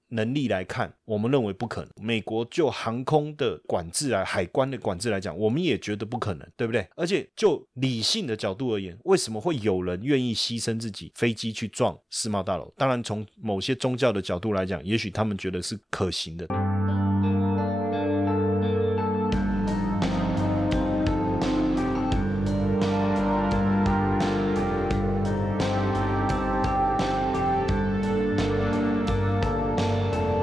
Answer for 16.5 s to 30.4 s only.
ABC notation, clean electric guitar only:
X:1
M:4/4
L:1/16
Q:1/4=86
K:Bb
V:1 name="Clean electric guitar"
G,,2 D2 B,2 D2 B,2 A2 B,2 A2 | G,,2 E2 C2 E2 C2 A2 C2 G A | G,,2 D2 B,2 D2 B,2 G2 B,2 G2 | G,,2 E2 C2 E2 C2 G2 C2 G2 |
G,,2 D2 B,2 D2 B,2 A2 B,2 A2 |]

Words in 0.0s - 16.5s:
能力来看，我们认为不可能。美国就航空的管制来，海关的管制来讲，我们也觉得不可能，对不对？而且就理性的角度而言，为什么会有人愿意牺牲自己飞机去撞世贸大楼？当然，从某些宗教的角度来讲，也许他们觉得是可行的。